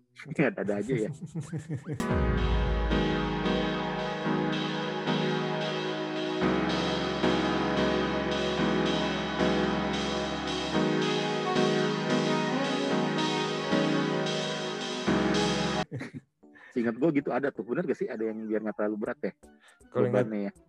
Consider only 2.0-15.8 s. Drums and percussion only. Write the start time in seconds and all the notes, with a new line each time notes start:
2.37 open hi-hat
2.91 open hi-hat
3.45 open hi-hat
3.99 open hi-hat
4.52 open hi-hat
5.07 open hi-hat
5.61 open hi-hat
6.16 open hi-hat
6.69 open hi-hat
7.23 open hi-hat
7.77 open hi-hat
8.31 open hi-hat
8.86 open hi-hat
9.39 open hi-hat
9.93 open hi-hat
10.47 open hi-hat
11.02 open hi-hat
11.56 open hi-hat
12.10 open hi-hat
12.64 open hi-hat
13.18 open hi-hat
13.72 open hi-hat
14.26 open hi-hat
14.81 open hi-hat
15.34 open hi-hat